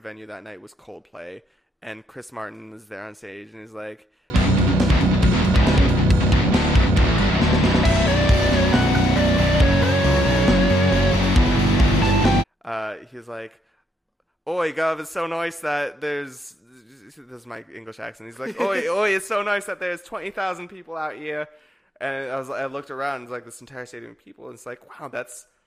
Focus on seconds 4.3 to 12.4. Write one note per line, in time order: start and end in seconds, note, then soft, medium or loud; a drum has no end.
4.30 7.82 D3 medium
4.30 7.81 B3 medium
4.30 7.82 F#4 medium
4.30 7.82 B4 medium
4.36 4.46 B0 medium
4.36 4.46 B1 medium
4.36 4.46 F#2 loud
4.36 kick loud
4.36 crash medium
4.47 4.57 B0 medium
4.47 4.57 B1 medium
4.47 4.57 F#2 medium
4.57 4.67 B0 medium
4.57 4.67 B1 medium
4.57 4.68 F#2 medium
4.57 crash medium
4.68 4.88 B0 medium
4.68 4.86 B1 medium
4.68 4.86 F#2 medium
4.80 snare loud
4.80 crash medium
4.90 5.00 D1 loud
4.90 5.00 D2 medium
4.90 5.01 A2 loud
4.90 kick loud
5.01 5.11 B0 medium
5.01 5.12 B1 medium
5.01 5.12 F#2 medium
5.01 crash medium
5.12 5.22 B0 medium
5.12 5.23 B1 medium
5.12 5.23 F#2 medium
5.22 5.33 B0 medium
5.22 5.34 B1 medium
5.22 5.34 F#2 medium
5.22 kick medium
5.22 crash medium
5.34 5.44 E1 loud
5.34 5.44 E2 loud
5.34 5.44 B2 loud
5.44 5.55 B0 medium
5.44 5.54 B1 medium
5.44 5.55 F#2 medium
5.44 crash medium
5.54 5.76 C#1 medium
5.54 5.76 C#2 medium
5.54 5.77 G#2 medium
5.54 5.77 C#3 loud
5.54 kick loud
5.66 snare loud
5.66 crash medium
5.77 5.88 F#1 loud
5.77 5.86 F#2 medium
5.77 5.87 C#3 loud
5.77 kick loud
5.88 5.99 B0 medium
5.88 5.96 B1 medium
5.88 5.97 F#2 medium
5.88 crash medium
5.98 6.20 B0 medium
5.98 6.16 B1 medium
5.98 6.16 F#2 medium
6.10 kick loud
6.10 crash medium
6.21 6.31 B0 medium
6.21 6.31 B1 medium
6.21 6.31 F#2 medium
6.32 6.42 B0 medium
6.32 6.41 B1 loud
6.32 6.42 F#2 loud
6.32 kick loud
6.32 crash medium
6.42 6.52 B0 medium
6.42 6.53 B1 medium
6.42 6.53 F#2 medium
6.52 6.73 D1 loud
6.52 6.74 D2 medium
6.52 6.75 A2 medium
6.52 6.75 D3 loud
6.52 snare loud
6.52 crash medium
6.75 6.85 B0 loud
6.75 6.85 B1 medium
6.75 6.85 F#2 medium
6.75 kick loud
6.75 crash medium
6.86 6.97 B0 medium
6.86 6.97 B1 medium
6.86 6.97 F#2 medium
6.96 7.07 D1 loud
6.96 7.07 D2 loud
6.96 7.06 A2 loud
6.96 kick loud
6.96 crash medium
7.07 7.19 A1 medium
7.07 7.18 A2 medium
7.07 7.18 E3 loud
7.18 7.30 G1 medium
7.18 7.29 G2 medium
7.18 7.30 D3 loud
7.18 crash medium
7.29 7.41 B0 medium
7.29 7.40 B1 medium
7.29 7.41 F#2 loud
7.41 7.62 D1 medium
7.41 7.61 D2 loud
7.41 7.62 A2 medium
7.41 7.62 D3 loud
7.41 snare medium
7.53 snare medium
7.62 7.83 B0 loud
7.62 7.84 B1 medium
7.62 7.84 F#2 medium
7.62 7.84 B2 loud
7.62 snare loud
7.75 snare medium
7.84 8.03 B0 loud
7.84 7.92 B1 medium
7.84 7.93 F#2 loud
7.84 8.27 B2 loud
7.84 8.05 E5 loud
7.84 kick loud
7.84 crash loud
7.93 7.99 B1 medium
7.93 8.01 F#2 medium
8.00 8.07 B1 medium
8.00 8.08 F#2 medium
8.06 8.24 B0 medium
8.06 8.16 B1 medium
8.06 8.15 F#2 medium
8.06 8.56 D5 loud
8.06 open hi-hat medium
8.16 8.23 B1 medium
8.16 8.23 F#2 medium
8.23 8.31 B1 medium
8.23 8.31 F#2 medium
8.29 8.47 B0 medium
8.29 8.38 B1 medium
8.29 8.38 F#2 medium
8.29 8.51 B2 medium
8.29 kick loud
8.29 open hi-hat loud
8.38 8.45 B1 medium
8.38 8.46 F#2 medium
8.46 8.52 B1 medium
8.46 8.54 F#2 medium
8.51 8.69 B0 loud
8.51 8.60 B1 medium
8.51 8.61 F#2 medium
8.51 8.72 B2 medium
8.51 snare soft
8.51 open hi-hat medium
8.56 8.75 C#5 loud
8.61 8.68 B1 medium
8.61 8.69 F#2 medium
8.69 8.91 B0 loud
8.69 8.75 B1 medium
8.69 8.76 F#2 medium
8.69 8.94 F#5 loud
8.69 open hi-hat medium
8.74 8.83 B1 medium
8.74 8.84 F#2 medium
8.74 9.16 B2 loud
8.74 snare loud
8.83 8.91 B1 medium
8.83 8.92 F#2 medium
8.91 9.12 B0 medium
8.91 8.99 B1 medium
8.91 8.98 F#2 medium
8.91 open hi-hat medium
8.96 9.07 B1 medium
8.96 9.06 F#2 medium
8.96 9.18 F#5 loud
9.07 9.13 B1 medium
9.07 9.14 F#2 medium
9.13 9.34 B0 medium
9.13 9.21 B1 medium
9.13 9.22 F#2 medium
9.13 9.37 B2 loud
9.13 9.61 D5 medium
9.13 open hi-hat medium
9.22 9.29 B1 medium
9.22 9.30 F#2 medium
9.30 9.36 B1 medium
9.30 9.37 F#2 medium
9.37 9.56 B0 loud
9.37 9.44 B1 medium
9.37 9.45 F#2 medium
9.37 9.59 B2 medium
9.37 open hi-hat medium
9.45 9.53 B1 medium
9.45 9.53 F#2 medium
9.53 9.61 B1 medium
9.53 9.61 F#2 medium
9.59 9.78 F#1 medium
9.59 9.68 F#2 medium
9.59 9.68 C#3 medium
9.59 10.03 F#3 loud
9.59 9.82 C#5 medium
9.59 kick loud
9.59 open hi-hat medium
9.68 9.76 F#2 medium
9.68 9.75 C#3 medium
9.76 9.84 F#2 medium
9.76 9.83 C#3 medium
9.81 10.00 F#2 medium
9.81 9.92 F#2 medium
9.81 9.91 C#3 medium
9.81 11.10 C#5 medium
9.81 open hi-hat medium
9.92 9.99 F#2 medium
9.92 9.99 C#3 medium
9.99 10.06 F#2 medium
9.99 10.07 C#3 medium
10.04 10.22 C#2 loud
10.04 10.14 F#2 medium
10.04 10.14 C#3 medium
10.04 10.26 F#3 loud
10.04 open hi-hat medium
10.15 10.22 F#2 medium
10.15 10.21 C#3 medium
10.21 10.29 F#2 medium
10.21 10.29 C#3 medium
10.25 10.43 B1 medium
10.25 10.37 F#2 medium
10.25 10.48 F#3 medium
10.25 open hi-hat medium
10.30 10.37 C#3 medium
10.38 10.45 F#2 medium
10.38 10.45 C#3 medium
10.45 10.66 F#1 loud
10.45 10.53 F#2 medium
10.45 10.53 C#3 medium
10.45 10.91 F#3 loud
10.45 snare loud
10.45 open hi-hat medium
10.53 10.59 F#2 medium
10.53 10.59 C#3 medium
10.59 10.67 F#2 medium
10.59 10.67 C#3 medium
10.68 10.75 F#2 medium
10.68 10.88 F#2 loud
10.68 10.75 C#3 medium
10.68 open hi-hat medium
10.76 10.83 F#2 medium
10.76 10.82 C#3 medium
10.82 10.90 F#2 medium
10.82 10.90 C#3 medium
10.90 11.09 F#1 loud
10.90 10.98 F#2 medium
10.90 10.96 C#3 medium
10.90 11.14 F#3 loud
10.90 open hi-hat medium
10.97 11.05 F#2 medium
10.97 11.04 C#3 medium
11.05 11.12 F#2 medium
11.05 11.12 C#3 medium
11.12 11.31 F#1 loud
11.12 11.20 F#2 medium
11.12 11.20 C#3 medium
11.12 11.35 F#3 medium
11.12 open hi-hat medium
11.20 11.29 F#2 medium
11.20 11.28 C#3 medium
11.28 11.35 F#2 medium
11.28 11.35 C#3 medium
11.35 11.54 G1 medium
11.35 11.43 E2 medium
11.35 11.43 B2 medium
11.35 11.79 E3 loud
11.35 kick loud
11.35 open hi-hat medium
11.43 11.50 E2 medium
11.43 11.50 B2 medium
11.51 11.58 E2 medium
11.51 11.58 B2 medium
11.57 11.75 G1 medium
11.57 11.65 E2 medium
11.57 11.66 B2 medium
11.57 open hi-hat medium
11.66 11.72 E2 medium
11.66 11.73 B2 medium
11.73 11.80 E2 medium
11.73 11.81 B2 medium
11.80 11.98 G1 medium
11.80 11.88 E2 medium
11.80 11.89 B2 medium
11.80 12.01 E3 medium
11.80 kick loud
11.80 open hi-hat medium
11.88 11.96 E2 medium
11.88 11.96 B2 medium
11.96 12.04 E2 medium
11.96 12.03 B2 medium
12.00 12.19 G1 loud
12.00 12.21 E2 medium
12.00 12.11 B2 medium
12.00 12.22 E3 loud
12.00 12.24 A5 loud
12.00 snare soft
12.00 open hi-hat medium
12.05 12.10 E2 medium
12.11 12.17 E2 medium
12.11 12.19 B2 medium
12.18 12.25 E2 medium
12.18 12.25 B2 medium
12.22 12.41 G1 medium
12.22 12.44 E2 loud
12.22 12.33 B2 medium
12.22 12.44 E3 loud
12.22 12.44 G5 medium
12.22 snare loud
12.22 open hi-hat medium
12.27 12.33 E2 medium
12.34 12.41 E2 medium
12.34 12.42 B2 medium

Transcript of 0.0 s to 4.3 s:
venue that night was Coldplay, and Chris Martin was there on stage, and he's like,